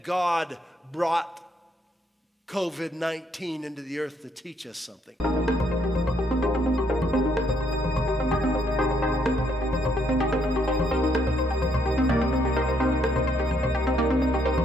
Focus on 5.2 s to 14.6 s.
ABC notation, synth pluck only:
X:1
M:4/4
L:1/16
Q:1/4=127
K:Cm
V:1 name="Synth pluck"
C E C c c G c c G C G C C G c c | C E C c c G c c G C G C C G c c | C E C c c G c c G C G C C G c c | C E C c c G c c G C B, C C G c c |
C E C c c G c c G C B, C C G c c |]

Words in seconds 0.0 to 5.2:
God brought COVID 19 into the earth to teach us something,